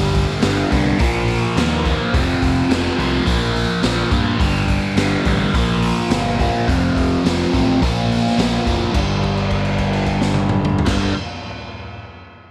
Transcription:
Already playing: picked electric bass G1, overdriven electric guitar G2 D3 G3
0.15 kick, open hi-hat
0.40 picked electric bass G1, overdriven electric guitar G2 D3 G3, snare, open hi-hat
0.71 picked electric bass C2, overdriven electric guitar G2 D3 G3, kick, open hi-hat
0.99 picked electric bass A#1, overdriven electric guitar A#2 F3 A#3, kick, open hi-hat
1.28 open hi-hat
1.56 picked electric bass D#2, overdriven electric guitar A#2 F3 A#3, snare, open hi-hat
1.85 overdriven electric guitar A#2 F3 A#3, kick, open hi-hat
2.13 picked electric bass F1, overdriven electric guitar F2 C3 F3, kick, open hi-hat
2.42 picked electric bass F1, kick, open hi-hat
2.69 picked electric bass F1, overdriven electric guitar F2 C3 F3, snare, open hi-hat
2.97 picked electric bass C2, overdriven electric guitar F2 C3 F3, kick, open hi-hat
3.24 picked electric bass A#1, overdriven electric guitar A#2 F3 A#3, kick, open hi-hat
3.56 open hi-hat
3.82 picked electric bass A#1, overdriven electric guitar A#2 F3 A#3, snare, open hi-hat
4.11 picked electric bass G2, overdriven electric guitar A#2 F3 A#3, kick, open hi-hat
4.37 picked electric bass G1, overdriven electric guitar G2 D3 G3, kick, open hi-hat
4.68 kick, open hi-hat
4.96 picked electric bass G1, overdriven electric guitar G2 D3 G3, snare, open hi-hat
5.25 picked electric bass A1, overdriven electric guitar G2 D3 G3, kick, open hi-hat
5.54 picked electric bass A#1, overdriven electric guitar A#2 F3 A#3, kick, open hi-hat
5.82 open hi-hat
6.10 picked electric bass G1, overdriven electric guitar A#2 F3, snare, open hi-hat
6.14 overdriven electric guitar A#3
6.39 overdriven electric guitar A#2 F3 A#3, kick, open hi-hat
6.67 picked electric bass F1, overdriven electric guitar F2 C3 F3, kick, open hi-hat
6.96 picked electric bass F1, kick, open hi-hat
7.24 picked electric bass F1, overdriven electric guitar F2 C3 F3, snare, open hi-hat
7.52 picked electric bass A1, overdriven electric guitar F2 C3 F3, kick, open hi-hat
7.82 picked electric bass A#1, overdriven electric guitar A#2 F3 A#3, kick, open hi-hat
8.12 open hi-hat
8.27 snare
8.37 picked electric bass A#1, overdriven electric guitar A#2 F3 A#3, snare, open hi-hat
8.65 picked electric bass F#1, overdriven electric guitar A#2 F3 A#3, kick, open hi-hat
8.91 picked electric bass G1, overdriven electric guitar G2 D3 G3, kick, crash
9.23 kick, crash
9.37 crash
9.51 kick, crash
9.65 crash
9.78 kick, crash
9.93 crash
10.06 kick, crash
10.21 snare
10.34 high tom
10.49 mid tom
10.65 mid tom
10.79 floor tom
10.85 picked electric bass G1, overdriven electric guitar G2 D3, kick, snare, crash
10.89 overdriven electric guitar G3

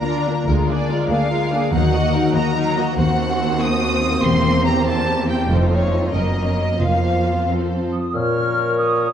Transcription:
Already playing: cello section D2, harp D3 A#3 A#4, violin section A#5
0.05 viola section D4 F4, harp F4, violin section A#4 D5
0.27 harp A#3, viola section A#3 D4, violin section A#4 D5
0.47 cello section D2, double bass section D2, harp D3, viola section G#3 F4, violin section A#4
0.69 harp A#3, viola section A#3 D4, violin section G#4 D5
0.90 viola section G#3 F4, harp G#4, violin section A#4
1.10 cello section D2, viola section A#3 D4, violin section G#4 D5 F5, harp A#4
1.31 viola section G#3 F4, harp G#4, violin section A#4
1.52 viola section A#3 D4, harp A#3, violin section G#4 D5
1.72 cello section D#2, double bass section D#2, harp D#3, viola section F#3 D#4, violin section D#4 A#4 F#5
1.93 harp A#3, viola section A#3 F#4, violin section F#4 D#5
2.14 viola section F#3 D#4, violin section D#4 A#4, harp F#4
2.35 cello section D#2, viola section A#3 F#4, violin section F#4 D#5 A#5, harp A#4
2.56 viola section F#3 D#4, violin section D#4 A#4, harp F#4
2.77 viola section A#3 F#4, harp A#3, violin section F#4 D#5
2.97 cello section D#2, double bass section D#2, harp D#3, viola section A#3 C4, violin section F#4 C5 F#5
3.19 harp A#3
3.40 harp F#4
3.61 harp C5, violin section D#6
3.83 harp A#4
4.04 harp F#4
4.23 double bass section E1, cello section E2, harp E3, violin section G4 C6
4.45 harp A#3
4.65 harp G4, violin section A#5
4.87 harp C5, violin section A5
5.08 harp A#4
5.29 harp G4, violin section G5
5.50 double bass section F1, cello section F2, harp F2, viola section A3 D#4, violin section F4 C5
5.71 harp A3, violin section C#5
5.92 harp D#4 C5
6.13 double bass section F#1, cello section F#2, harp F#2, viola section A#3 C#4, violin section A#4 D#5
6.36 harp A#3
6.58 harp C#4 A#4
6.80 double bass section F1, cello section F2, harp F2, viola section F4, violin section C5 F5
7.04 harp C4
7.26 harp F4 A#4
7.47 harp F2, viola section C4, violin section A4
7.71 harp C4
7.93 harp F4 A4, flute section D#6
8.14 bassoon A#2, harp A#2, clarinet A#4, oboe C#5, flute section F6
8.36 harp C#4
8.58 harp A#4
8.78 harp C#5, flute section D#6

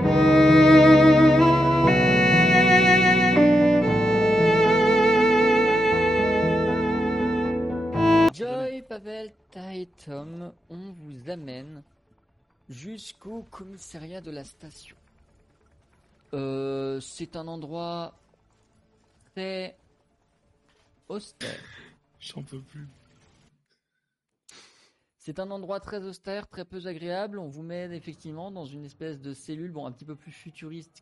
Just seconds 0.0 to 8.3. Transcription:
Already playing: harp B3 C#4
0.04 harp C#2, cello D#4
0.27 harp G#3
0.48 harp E3
0.71 harp B3
0.93 harp C#4
1.15 harp B3
1.38 harp C#4, cello E4
1.61 harp B3
1.83 harp B1, cello F#4
2.07 harp A3
2.31 harp E3
2.54 harp B3
2.79 harp C#4
3.04 harp B3
3.32 harp D4
3.36 cello D4
3.60 harp B3
3.87 harp A1, cello A4
4.13 harp G#3
4.38 harp E3
4.64 harp B3
4.90 harp C#4
5.16 harp B3
5.42 harp C#4
5.66 harp B3
5.91 harp E2
6.17 harp G#3
6.42 harp E3
6.67 harp B3
6.94 harp C#4
7.19 harp B3
7.45 harp C#4
7.69 harp B3
7.94 harp A1, cello E4
8.19 harp C#4

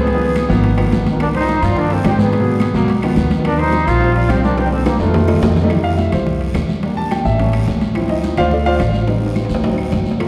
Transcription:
Already playing: upright bass C#2, trombone B3, flute G#4
0.07 high bongo, high conga, high timbale, long guiro
0.14 grand piano D#3 F3 A#3 B3
0.21 high bongo, high conga
0.36 high bongo, high conga, high timbale, short guiro, claves
0.49 upright bass G#1, grand piano D#3 F3 A#3 B3, high conga, short guiro
0.64 high bongo, high conga, high timbale, long guiro
0.77 grand piano D#3 F3 A#3 B3, high conga, high timbale, claves
0.92 upright bass C2, high bongo, low bongo, high conga, low timbale, short guiro
1.06 high bongo, high conga, high timbale, short guiro
1.12 grand piano D#3 F3 A#3 B3
1.20 trombone D4, flute A#4, high bongo, high conga, high timbale, long guiro, claves
1.34 trombone D#4, flute C5, high conga, high timbale
1.41 grand piano D#3 F3 A#3 D4
1.48 high bongo, high conga, short guiro
1.62 upright bass G2, trombone F4, flute D5, high timbale, short guiro, claves
1.76 grand piano D#3 F3 A#3 D4, trombone D4, flute A#4, high bongo, high conga, long guiro
1.91 trombone C4, flute A4, high conga, high timbale
2.04 upright bass G#2, grand piano D#3 F3 A#3 D4, flute G4, high bongo, low bongo, high conga, high timbale, low timbale, short guiro, claves
2.08 trombone C4
2.18 trombone B3, flute G#4, high conga, short guiro
2.33 high bongo, high conga, high timbale, long guiro
2.39 grand piano B2 F#3 A#3
2.47 high bongo, high conga
2.60 high bongo, high conga, high timbale, short guiro, claves
2.74 upright bass C#2, grand piano B2 F#3 A#3, high bongo, high conga, short guiro
2.88 high bongo, high conga, high timbale, long guiro
3.02 grand piano D#3 F3 B3, high conga, high timbale, claves
3.16 upright bass D#2, high bongo, low bongo, high conga, short guiro
3.30 high bongo, high conga, high timbale, short guiro
3.38 grand piano D#3 F3 B3
3.44 trombone D4, flute A#4, high bongo, high conga, high timbale, long guiro, claves
3.59 trombone D#4, flute C5, high conga, high timbale
3.67 grand piano F3 G3 C4
3.72 high bongo, high conga, short guiro
3.86 upright bass A#1, trombone F4, flute C5, high timbale, short guiro, claves
4.01 grand piano F3 G3 C4, high bongo, high conga, long guiro
4.15 trombone F4, flute D5, high conga, high timbale
4.29 upright bass C2, grand piano F3 G3 C4, trombone C4, flute G4, high bongo, low bongo, high conga, high timbale, short guiro, claves
4.44 trombone D4, flute A#4, high conga, short guiro
4.57 trombone C4, flute G4, high bongo, high conga, high timbale, long guiro
4.65 grand piano D#3 A#3 D4
4.71 trombone C4, flute A4, high bongo, high conga, high timbale
4.86 trombone A#3, flute G4, high bongo, high conga, high timbale, short guiro, claves
4.95 grand piano D#3, flute F4, high conga
4.99 upright bass F2, trombone A3, grand piano A#3 D4, high bongo, low timbale, short guiro
5.05 high conga
5.14 high bongo, low conga, low timbale, long guiro
5.27 grand piano G3 A3 D#4, high bongo, low timbale, claves
5.34 low conga
5.42 upright bass F2, low bongo, low conga, low timbale, short guiro
5.52 low conga
5.56 low bongo, low timbale, short guiro
5.62 grand piano G3 A3 D#4, low conga
5.69 grand piano G3 A3 E4, high bongo, high conga, high timbale, long guiro, claves
5.84 grand piano F5, high conga, high timbale
5.98 grand piano E5, high bongo, high conga, short guiro
6.12 upright bass C2, grand piano C5, low conga, high timbale, short guiro, claves
6.27 high bongo, high conga, low conga, long guiro
6.41 high conga, high timbale
6.54 upright bass E2, high bongo, low bongo, high conga, high timbale, low timbale, short guiro, claves
6.69 high conga, short guiro
6.83 grand piano G3 A#3 D4, high bongo, high conga, high timbale, long guiro
6.97 grand piano A5, high bongo, high conga
7.11 grand piano G5, high bongo, high conga, high timbale, short guiro, claves
7.25 upright bass A1, grand piano E5, high bongo, high conga, short guiro
7.38 grand piano G3 A#3 C#4, high bongo, high conga, high timbale, long guiro
7.53 high conga, high timbale, claves
7.67 upright bass D2, high bongo, low bongo, high conga, short guiro
7.81 high bongo, high conga, high timbale, short guiro
7.95 grand piano F3 C4 E4, high bongo, high conga, high timbale, long guiro, claves
8.09 grand piano D#4 D#5, high conga, high timbale
8.23 high bongo, high conga, short guiro
8.37 upright bass D2, grand piano F4 C5 D5 F5, low conga, high timbale, short guiro, claves
8.51 grand piano D4 F4 A4 D5, high bongo, high conga, long guiro
8.66 grand piano F4 C5 D5 F5, high conga, high timbale
8.80 upright bass A1, high bongo, low bongo, high conga, high timbale, short guiro, claves
8.94 high conga, short guiro
9.07 grand piano G3 C4 D#4, high bongo, high conga, high timbale, long guiro
9.22 high bongo, high conga
9.26 high timbale
9.36 high bongo, high conga, short guiro, claves
9.45 high timbale
9.49 upright bass D2, high bongo, high conga, short guiro
9.54 low timbale
9.64 grand piano F#3 C4 D#4, high bongo, high conga, low timbale, long guiro
9.74 low timbale
9.78 high conga, claves
9.92 upright bass G1, high bongo, low bongo, high conga, low timbale, short guiro
10.06 high bongo, high conga, short guiro
10.11 low timbale
10.20 grand piano A3 A#3 F4, high bongo, high conga, high timbale, long guiro, claves

